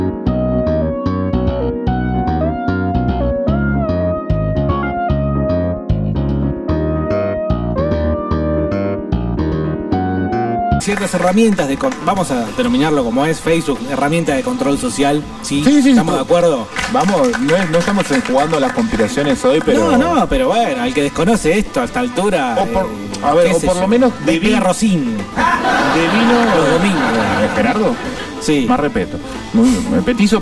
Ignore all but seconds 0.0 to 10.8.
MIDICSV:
0, 0, Header, 1, 5, 480
1, 0, Start_track
1, 0, Tempo, 536673
1, 227, Time_signature, 6, 3, 24, 8
1, 9660, End_track
2, 0, Start_track
2, 0, Title_t, "Analog synth lead"
2, 0, Program_c, 0, 81
2, 248, Note_on_c, 0, 75, 96
2, 727, Note_on_c, 0, 73, 104
2, 740, Note_off_c, 0, 75, 0
2, 1433, Note_on_c, 0, 70, 86
2, 1446, Note_off_c, 0, 73, 0
2, 1670, Note_off_c, 0, 70, 0
2, 1677, Note_on_c, 0, 78, 110
2, 2119, Note_off_c, 0, 78, 0
2, 2152, Note_on_c, 0, 77, 111
2, 2864, Note_on_c, 0, 73, 87
2, 2877, Note_off_c, 0, 77, 0
2, 3097, Note_off_c, 0, 73, 0
2, 3102, Note_on_c, 0, 77, 108
2, 3460, Note_off_c, 0, 77, 0
2, 3460, Note_on_c, 0, 75, 108
2, 3580, Note_off_c, 0, 75, 0
2, 3580, Note_on_c, 0, 75, 100
2, 4184, Note_off_c, 0, 75, 0
2, 4193, Note_on_c, 0, 73, 83
2, 4302, Note_off_c, 0, 73, 0
2, 4318, Note_on_c, 0, 77, 91
2, 4536, Note_off_c, 0, 77, 0
2, 4547, Note_on_c, 0, 75, 89
2, 5471, Note_off_c, 0, 75, 0
2, 5972, Note_on_c, 0, 75, 108
2, 6903, Note_off_c, 0, 75, 0
2, 6937, Note_on_c, 0, 74, 111
2, 8585, Note_off_c, 0, 74, 0
2, 8881, Note_on_c, 0, 78, 109
2, 9342, Note_on_c, 0, 77, 109
2, 9356, Note_off_c, 0, 78, 0
2, 9660, Note_off_c, 0, 77, 0
2, 9660, End_track
3, 0, Start_track
3, 0, Title_t, "Grand piano"
3, 0, Program_c, 1, 0
3, 0, Note_on_c, 1, 54, 73
3, 0, Note_on_c, 1, 56, 64
3, 0, Note_on_c, 1, 58, 61
3, 0, Note_on_c, 1, 61, 62
3, 0, Note_on_c, 1, 63, 74
3, 210, Note_off_c, 1, 54, 0
3, 212, Note_off_c, 1, 58, 0
3, 212, Note_off_c, 1, 61, 0
3, 214, Note_off_c, 1, 63, 0
3, 223, Note_on_c, 1, 54, 64
3, 225, Note_on_c, 1, 61, 60
3, 226, Note_on_c, 1, 58, 65
3, 228, Note_on_c, 1, 59, 60
3, 228, Note_on_c, 1, 63, 75
3, 230, Note_off_c, 1, 56, 0
3, 428, Note_off_c, 1, 54, 0
3, 429, Note_off_c, 1, 58, 0
3, 429, Note_off_c, 1, 61, 0
3, 430, Note_off_c, 1, 59, 0
3, 430, Note_off_c, 1, 63, 0
3, 465, Note_on_c, 1, 54, 58
3, 465, Note_on_c, 1, 66, 59
3, 466, Note_on_c, 1, 58, 57
3, 468, Note_on_c, 1, 59, 55
3, 469, Note_on_c, 1, 61, 57
3, 669, Note_off_c, 1, 54, 0
3, 669, Note_off_c, 1, 58, 0
3, 669, Note_off_c, 1, 66, 0
3, 670, Note_off_c, 1, 59, 0
3, 671, Note_off_c, 1, 61, 0
3, 710, Note_on_c, 1, 58, 48
3, 711, Note_on_c, 1, 54, 56
3, 713, Note_on_c, 1, 61, 52
3, 714, Note_on_c, 1, 63, 59
3, 715, Note_on_c, 1, 59, 52
3, 1114, Note_off_c, 1, 54, 0
3, 1114, Note_off_c, 1, 58, 0
3, 1115, Note_off_c, 1, 61, 0
3, 1116, Note_off_c, 1, 59, 0
3, 1116, Note_off_c, 1, 63, 0
3, 1185, Note_on_c, 1, 59, 57
3, 1185, Note_on_c, 1, 61, 56
3, 1186, Note_on_c, 1, 54, 53
3, 1187, Note_on_c, 1, 58, 52
3, 1190, Note_on_c, 1, 66, 71
3, 1389, Note_off_c, 1, 54, 0
3, 1389, Note_off_c, 1, 58, 0
3, 1389, Note_off_c, 1, 59, 0
3, 1389, Note_off_c, 1, 61, 0
3, 1391, Note_off_c, 1, 66, 0
3, 1436, Note_on_c, 1, 58, 54
3, 1439, Note_on_c, 1, 54, 60
3, 1439, Note_on_c, 1, 61, 54
3, 1439, Note_on_c, 1, 63, 71
3, 1440, Note_on_c, 1, 59, 55
3, 1836, Note_off_c, 1, 58, 0
3, 1838, Note_off_c, 1, 54, 0
3, 1838, Note_off_c, 1, 59, 0
3, 1838, Note_off_c, 1, 61, 0
3, 1838, Note_off_c, 1, 63, 0
3, 1911, Note_on_c, 1, 59, 53
3, 1912, Note_on_c, 1, 54, 63
3, 1912, Note_on_c, 1, 58, 62
3, 1913, Note_on_c, 1, 61, 61
3, 1914, Note_on_c, 1, 65, 66
3, 2112, Note_off_c, 1, 54, 0
3, 2112, Note_off_c, 1, 58, 0
3, 2112, Note_off_c, 1, 59, 0
3, 2113, Note_off_c, 1, 61, 0
3, 2113, Note_off_c, 1, 65, 0
3, 2150, Note_on_c, 1, 61, 49
3, 2151, Note_on_c, 1, 54, 52
3, 2151, Note_on_c, 1, 59, 51
3, 2151, Note_on_c, 1, 63, 59
3, 2153, Note_on_c, 1, 58, 51
3, 2554, Note_off_c, 1, 54, 0
3, 2554, Note_off_c, 1, 59, 0
3, 2554, Note_off_c, 1, 61, 0
3, 2554, Note_off_c, 1, 63, 0
3, 2555, Note_off_c, 1, 58, 0
3, 2623, Note_on_c, 1, 54, 59
3, 2624, Note_on_c, 1, 58, 49
3, 2626, Note_on_c, 1, 65, 62
3, 2627, Note_on_c, 1, 61, 58
3, 2628, Note_on_c, 1, 59, 53
3, 2828, Note_off_c, 1, 54, 0
3, 2828, Note_off_c, 1, 58, 0
3, 2829, Note_off_c, 1, 65, 0
3, 2830, Note_off_c, 1, 59, 0
3, 2830, Note_off_c, 1, 61, 0
3, 2860, Note_on_c, 1, 58, 54
3, 2862, Note_on_c, 1, 54, 67
3, 2863, Note_on_c, 1, 59, 55
3, 2865, Note_on_c, 1, 61, 56
3, 2866, Note_on_c, 1, 66, 60
3, 3088, Note_off_c, 1, 61, 0
3, 3099, Note_on_c, 1, 53, 69
3, 3101, Note_on_c, 1, 60, 62
3, 3102, Note_on_c, 1, 61, 71
3, 3104, Note_off_c, 1, 58, 0
3, 3104, Note_on_c, 1, 56, 66
3, 3104, Note_on_c, 1, 63, 80
3, 3105, Note_off_c, 1, 54, 0
3, 3105, Note_off_c, 1, 59, 0
3, 3107, Note_off_c, 1, 66, 0
3, 3306, Note_off_c, 1, 53, 0
3, 3307, Note_off_c, 1, 60, 0
3, 3307, Note_off_c, 1, 61, 0
3, 3308, Note_off_c, 1, 56, 0
3, 3308, Note_off_c, 1, 63, 0
3, 3343, Note_on_c, 1, 53, 56
3, 3344, Note_on_c, 1, 56, 58
3, 3346, Note_on_c, 1, 61, 56
3, 3347, Note_on_c, 1, 63, 75
3, 3348, Note_on_c, 1, 60, 55
3, 3548, Note_off_c, 1, 53, 0
3, 3548, Note_off_c, 1, 56, 0
3, 3549, Note_off_c, 1, 61, 0
3, 3550, Note_off_c, 1, 60, 0
3, 3550, Note_off_c, 1, 63, 0
3, 3585, Note_on_c, 1, 60, 45
3, 3586, Note_on_c, 1, 56, 49
3, 3586, Note_on_c, 1, 63, 55
3, 3587, Note_on_c, 1, 53, 61
3, 3590, Note_on_c, 1, 61, 53
3, 3991, Note_off_c, 1, 60, 0
3, 3992, Note_off_c, 1, 53, 0
3, 3992, Note_off_c, 1, 56, 0
3, 3992, Note_off_c, 1, 63, 0
3, 3993, Note_off_c, 1, 61, 0
3, 4069, Note_on_c, 1, 53, 65
3, 4069, Note_on_c, 1, 56, 55
3, 4069, Note_on_c, 1, 60, 57
3, 4071, Note_on_c, 1, 61, 54
3, 4073, Note_on_c, 1, 65, 72
3, 4271, Note_off_c, 1, 53, 0
3, 4271, Note_off_c, 1, 56, 0
3, 4271, Note_off_c, 1, 60, 0
3, 4272, Note_off_c, 1, 61, 0
3, 4272, Note_off_c, 1, 65, 0
3, 4313, Note_on_c, 1, 53, 58
3, 4313, Note_on_c, 1, 61, 59
3, 4314, Note_on_c, 1, 56, 57
3, 4316, Note_on_c, 1, 60, 51
3, 4317, Note_on_c, 1, 65, 61
3, 4715, Note_off_c, 1, 53, 0
3, 4715, Note_off_c, 1, 56, 0
3, 4715, Note_off_c, 1, 61, 0
3, 4716, Note_off_c, 1, 60, 0
3, 4717, Note_off_c, 1, 65, 0
3, 4783, Note_on_c, 1, 53, 57
3, 4783, Note_on_c, 1, 56, 59
3, 4783, Note_on_c, 1, 61, 53
3, 4784, Note_on_c, 1, 60, 51
3, 4786, Note_on_c, 1, 63, 66
3, 4987, Note_off_c, 1, 56, 0
3, 4988, Note_off_c, 1, 53, 0
3, 4988, Note_off_c, 1, 60, 0
3, 4988, Note_off_c, 1, 61, 0
3, 4989, Note_off_c, 1, 63, 0
3, 5025, Note_on_c, 1, 60, 52
3, 5028, Note_on_c, 1, 53, 59
3, 5028, Note_on_c, 1, 61, 51
3, 5029, Note_on_c, 1, 56, 51
3, 5030, Note_on_c, 1, 65, 53
3, 5430, Note_off_c, 1, 60, 0
3, 5432, Note_off_c, 1, 53, 0
3, 5432, Note_off_c, 1, 61, 0
3, 5433, Note_off_c, 1, 56, 0
3, 5433, Note_off_c, 1, 65, 0
3, 5496, Note_on_c, 1, 53, 62
3, 5497, Note_on_c, 1, 60, 63
3, 5497, Note_on_c, 1, 61, 62
3, 5499, Note_on_c, 1, 56, 62
3, 5502, Note_on_c, 1, 63, 76
3, 5704, Note_off_c, 1, 53, 0
3, 5704, Note_off_c, 1, 60, 0
3, 5704, Note_off_c, 1, 61, 0
3, 5705, Note_off_c, 1, 56, 0
3, 5707, Note_off_c, 1, 63, 0
3, 5741, Note_on_c, 1, 56, 60
3, 5742, Note_on_c, 1, 53, 77
3, 5744, Note_on_c, 1, 60, 66
3, 5746, Note_on_c, 1, 61, 70
3, 5746, Note_on_c, 1, 63, 71
3, 5970, Note_off_c, 1, 53, 0
3, 5973, Note_off_c, 1, 63, 0
3, 5983, Note_on_c, 1, 55, 56
3, 5984, Note_off_c, 1, 56, 0
3, 5984, Note_on_c, 1, 53, 65
3, 5985, Note_off_c, 1, 60, 0
3, 5985, Note_on_c, 1, 58, 61
3, 5985, Note_on_c, 1, 62, 57
3, 5986, Note_off_c, 1, 61, 0
3, 5986, Note_on_c, 1, 63, 72
3, 6187, Note_off_c, 1, 55, 0
3, 6188, Note_off_c, 1, 53, 0
3, 6188, Note_off_c, 1, 58, 0
3, 6188, Note_off_c, 1, 62, 0
3, 6189, Note_off_c, 1, 63, 0
3, 6217, Note_on_c, 1, 53, 54
3, 6218, Note_on_c, 1, 55, 54
3, 6218, Note_on_c, 1, 58, 59
3, 6222, Note_on_c, 1, 62, 57
3, 6223, Note_on_c, 1, 63, 70
3, 6424, Note_off_c, 1, 53, 0
3, 6424, Note_off_c, 1, 58, 0
3, 6425, Note_off_c, 1, 55, 0
3, 6427, Note_off_c, 1, 62, 0
3, 6427, Note_off_c, 1, 63, 0
3, 6457, Note_on_c, 1, 53, 55
3, 6459, Note_on_c, 1, 55, 47
3, 6459, Note_on_c, 1, 65, 53
3, 6462, Note_on_c, 1, 58, 44
3, 6464, Note_on_c, 1, 63, 68
3, 6866, Note_off_c, 1, 53, 0
3, 6867, Note_off_c, 1, 55, 0
3, 6867, Note_off_c, 1, 65, 0
3, 6869, Note_off_c, 1, 58, 0
3, 6870, Note_off_c, 1, 63, 0
3, 6943, Note_on_c, 1, 58, 55
3, 6943, Note_on_c, 1, 63, 59
3, 6945, Note_on_c, 1, 53, 60
3, 6946, Note_on_c, 1, 55, 60
3, 6946, Note_on_c, 1, 62, 51
3, 7147, Note_off_c, 1, 58, 0
3, 7147, Note_off_c, 1, 63, 0
3, 7148, Note_off_c, 1, 53, 0
3, 7148, Note_off_c, 1, 55, 0
3, 7148, Note_off_c, 1, 62, 0
3, 7186, Note_on_c, 1, 58, 60
3, 7188, Note_on_c, 1, 53, 54
3, 7189, Note_on_c, 1, 55, 60
3, 7189, Note_on_c, 1, 62, 58
3, 7192, Note_on_c, 1, 63, 74
3, 7591, Note_off_c, 1, 53, 0
3, 7591, Note_off_c, 1, 58, 0
3, 7592, Note_off_c, 1, 55, 0
3, 7592, Note_off_c, 1, 62, 0
3, 7593, Note_off_c, 1, 63, 0
3, 7661, Note_on_c, 1, 62, 66
3, 7662, Note_on_c, 1, 53, 75
3, 7664, Note_on_c, 1, 58, 66
3, 7665, Note_on_c, 1, 55, 71
3, 7667, Note_on_c, 1, 63, 75
3, 7866, Note_off_c, 1, 53, 0
3, 7866, Note_off_c, 1, 62, 0
3, 7867, Note_off_c, 1, 58, 0
3, 7868, Note_off_c, 1, 55, 0
3, 7869, Note_off_c, 1, 63, 0
3, 7906, Note_on_c, 1, 58, 63
3, 7906, Note_on_c, 1, 63, 77
3, 7907, Note_on_c, 1, 53, 67
3, 7908, Note_on_c, 1, 62, 62
3, 7909, Note_on_c, 1, 55, 63
3, 8310, Note_off_c, 1, 58, 0
3, 8310, Note_off_c, 1, 63, 0
3, 8311, Note_off_c, 1, 53, 0
3, 8311, Note_off_c, 1, 62, 0
3, 8312, Note_off_c, 1, 55, 0
3, 8381, Note_on_c, 1, 53, 74
3, 8383, Note_on_c, 1, 55, 70
3, 8384, Note_on_c, 1, 58, 60
3, 8385, Note_on_c, 1, 62, 66
3, 8387, Note_on_c, 1, 63, 89
3, 8585, Note_off_c, 1, 53, 0
3, 8587, Note_off_c, 1, 55, 0
3, 8587, Note_off_c, 1, 58, 0
3, 8587, Note_off_c, 1, 62, 0
3, 8588, Note_off_c, 1, 63, 0
3, 8622, Note_on_c, 1, 62, 70
3, 8623, Note_on_c, 1, 53, 79
3, 8624, Note_on_c, 1, 58, 61
3, 8624, Note_on_c, 1, 63, 86
3, 8627, Note_on_c, 1, 55, 69
3, 8848, Note_off_c, 1, 58, 0
3, 8850, Note_off_c, 1, 53, 0
3, 8862, Note_on_c, 1, 58, 74
3, 8863, Note_off_c, 1, 62, 0
3, 8864, Note_off_c, 1, 63, 0
3, 8864, Note_on_c, 1, 53, 66
3, 8864, Note_on_c, 1, 61, 74
3, 8866, Note_off_c, 1, 55, 0
3, 8866, Note_on_c, 1, 56, 63
3, 8867, Note_on_c, 1, 66, 75
3, 9066, Note_off_c, 1, 58, 0
3, 9067, Note_off_c, 1, 53, 0
3, 9067, Note_off_c, 1, 61, 0
3, 9068, Note_off_c, 1, 56, 0
3, 9068, Note_off_c, 1, 66, 0
3, 9096, Note_on_c, 1, 58, 61
3, 9097, Note_on_c, 1, 66, 74
3, 9098, Note_on_c, 1, 53, 68
3, 9098, Note_on_c, 1, 61, 58
3, 9101, Note_on_c, 1, 56, 59
3, 9303, Note_off_c, 1, 58, 0
3, 9303, Note_off_c, 1, 66, 0
3, 9304, Note_off_c, 1, 53, 0
3, 9304, Note_off_c, 1, 61, 0
3, 9305, Note_off_c, 1, 56, 0
3, 9344, Note_on_c, 1, 61, 55
3, 9345, Note_on_c, 1, 56, 59
3, 9345, Note_on_c, 1, 58, 58
3, 9345, Note_on_c, 1, 65, 52
3, 9347, Note_on_c, 1, 66, 63
3, 9660, Note_off_c, 1, 56, 0
3, 9660, Note_off_c, 1, 58, 0
3, 9660, Note_off_c, 1, 61, 0
3, 9660, Note_off_c, 1, 65, 0
3, 9660, Note_off_c, 1, 66, 0
3, 9660, End_track
4, 0, Start_track
4, 0, Title_t, "Slap bass"
4, 0, Program_c, 2, 36
4, 235, Note_on_c, 2, 35, 85
4, 529, Note_off_c, 2, 35, 0
4, 593, Note_on_c, 2, 39, 69
4, 789, Note_off_c, 2, 39, 0
4, 945, Note_on_c, 2, 42, 91
4, 1144, Note_off_c, 2, 42, 0
4, 1189, Note_on_c, 2, 35, 81
4, 1287, Note_off_c, 2, 35, 0
4, 1313, Note_on_c, 2, 35, 86
4, 1509, Note_off_c, 2, 35, 0
4, 1669, Note_on_c, 2, 35, 85
4, 1965, Note_off_c, 2, 35, 0
4, 2030, Note_on_c, 2, 39, 71
4, 2227, Note_off_c, 2, 39, 0
4, 2395, Note_on_c, 2, 42, 87
4, 2590, Note_off_c, 2, 42, 0
4, 2632, Note_on_c, 2, 35, 80
4, 2729, Note_off_c, 2, 35, 0
4, 2755, Note_on_c, 2, 35, 82
4, 2950, Note_off_c, 2, 35, 0
4, 3110, Note_on_c, 2, 37, 86
4, 3406, Note_off_c, 2, 37, 0
4, 3476, Note_on_c, 2, 41, 72
4, 3670, Note_off_c, 2, 41, 0
4, 3841, Note_on_c, 2, 32, 92
4, 4034, Note_off_c, 2, 32, 0
4, 4081, Note_on_c, 2, 37, 88
4, 4175, Note_off_c, 2, 37, 0
4, 4193, Note_on_c, 2, 37, 80
4, 4389, Note_off_c, 2, 37, 0
4, 4556, Note_on_c, 2, 37, 82
4, 4850, Note_off_c, 2, 37, 0
4, 4911, Note_on_c, 2, 41, 69
4, 5107, Note_off_c, 2, 41, 0
4, 5270, Note_on_c, 2, 32, 93
4, 5467, Note_off_c, 2, 32, 0
4, 5506, Note_on_c, 2, 37, 69
4, 5605, Note_off_c, 2, 37, 0
4, 5622, Note_on_c, 2, 37, 80
4, 5822, Note_off_c, 2, 37, 0
4, 5981, Note_on_c, 2, 39, 74
4, 6280, Note_off_c, 2, 39, 0
4, 6352, Note_on_c, 2, 43, 74
4, 6548, Note_off_c, 2, 43, 0
4, 6706, Note_on_c, 2, 34, 89
4, 6904, Note_off_c, 2, 34, 0
4, 6954, Note_on_c, 2, 39, 81
4, 7050, Note_off_c, 2, 39, 0
4, 7074, Note_on_c, 2, 39, 83
4, 7269, Note_off_c, 2, 39, 0
4, 7431, Note_on_c, 2, 39, 81
4, 7726, Note_off_c, 2, 39, 0
4, 7793, Note_on_c, 2, 43, 70
4, 7988, Note_off_c, 2, 43, 0
4, 8156, Note_on_c, 2, 34, 88
4, 8350, Note_off_c, 2, 34, 0
4, 8395, Note_on_c, 2, 39, 91
4, 8490, Note_off_c, 2, 39, 0
4, 8512, Note_on_c, 2, 39, 85
4, 8707, Note_off_c, 2, 39, 0
4, 8872, Note_on_c, 2, 42, 88
4, 9166, Note_off_c, 2, 42, 0
4, 9230, Note_on_c, 2, 46, 71
4, 9426, Note_off_c, 2, 46, 0
4, 9581, Note_on_c, 2, 37, 81
4, 9660, Note_off_c, 2, 37, 0
4, 9660, End_track
5, 0, Start_track
5, 0, Title_t, "Muted slap bass strokes"
5, 116, Note_on_c, 9, 29, 34
5, 206, Note_off_c, 9, 29, 0
5, 828, Note_on_c, 9, 29, 33
5, 918, Note_off_c, 9, 29, 0
5, 2275, Note_on_c, 9, 29, 31
5, 2364, Note_off_c, 9, 29, 0
5, 3000, Note_on_c, 9, 29, 34
5, 3089, Note_off_c, 9, 29, 0
5, 3721, Note_on_c, 9, 29, 32
5, 3811, Note_off_c, 9, 29, 0
5, 4439, Note_on_c, 9, 29, 31
5, 4528, Note_off_c, 9, 29, 0
5, 5153, Note_on_c, 9, 29, 36
5, 5242, Note_off_c, 9, 29, 0
5, 5868, Note_on_c, 9, 29, 32
5, 5958, Note_off_c, 9, 29, 0
5, 6584, Note_on_c, 9, 29, 34
5, 6674, Note_off_c, 9, 29, 0
5, 7318, Note_on_c, 9, 29, 35
5, 7408, Note_off_c, 9, 29, 0
5, 8033, Note_on_c, 9, 29, 32
5, 8122, Note_off_c, 9, 29, 0
5, 8759, Note_on_c, 9, 29, 34
5, 8849, Note_off_c, 9, 29, 0
5, 9464, Note_on_c, 9, 29, 34
5, 9553, Note_off_c, 9, 29, 0
5, 9660, End_track
0, 0, End_of_file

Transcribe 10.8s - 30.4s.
ciertas herramientas de vamos a denominarlo como es Facebook, herramienta de control social, sí, estamos de acuerdo. Vamos, no, es- no estamos jugando a las conspiraciones hoy, pero. No, no, pero bueno, al que desconoce esto a esta altura. O por- eh, a ver, o por lo menos despega debi- Rosín. De vino. Los domingos. ¿Eh, Gerardo? Sí. Más respeto. Muy petizo,